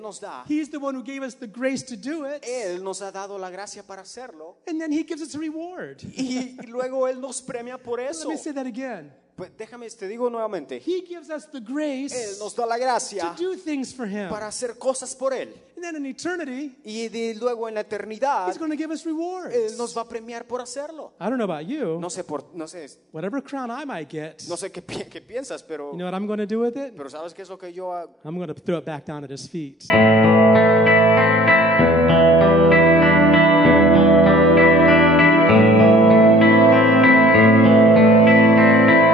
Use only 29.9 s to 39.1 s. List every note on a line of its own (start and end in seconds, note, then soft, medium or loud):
29.90 31.48 A2 soft
29.90 30.24 E3 soft
29.90 30.25 A3 soft
29.90 30.87 C4 soft
29.90 30.86 E4 soft
30.24 32.09 E3 soft
30.55 31.79 A3 soft
30.87 31.47 E4 soft
31.17 31.79 C4 soft
31.48 32.71 E4 soft
31.79 33.34 E2 soft
31.79 35.46 G3 medium
31.79 35.46 D4 medium
31.79 39.13 E4 medium
31.79 35.46 B4 medium
31.79 37.31 E5 medium
32.10 33.95 E3 soft
32.41 33.95 G3 soft
32.72 33.33 E4 soft
33.02 34.57 D4 soft
33.34 34.57 E4 soft
33.65 35.19 E2 medium
33.95 35.80 E3 soft
34.26 35.50 G3 soft
34.57 35.19 E4 soft
34.88 35.50 D4 soft
35.19 36.41 E4 soft
35.49 37.04 A2 medium
35.49 39.13 A3 medium
35.49 39.13 C4 medium
35.49 39.13 C5 medium
35.80 37.65 E3 soft
36.10 37.65 A3 soft
36.41 37.02 E4 soft
36.72 38.27 C4 soft
37.04 38.26 E4 soft
37.35 38.89 A2 soft
37.35 39.13 D5 medium
37.65 39.13 E3 soft
37.96 39.13 A3 medium
38.27 38.87 E4 soft
38.58 39.13 C4 soft
38.88 39.13 E4 medium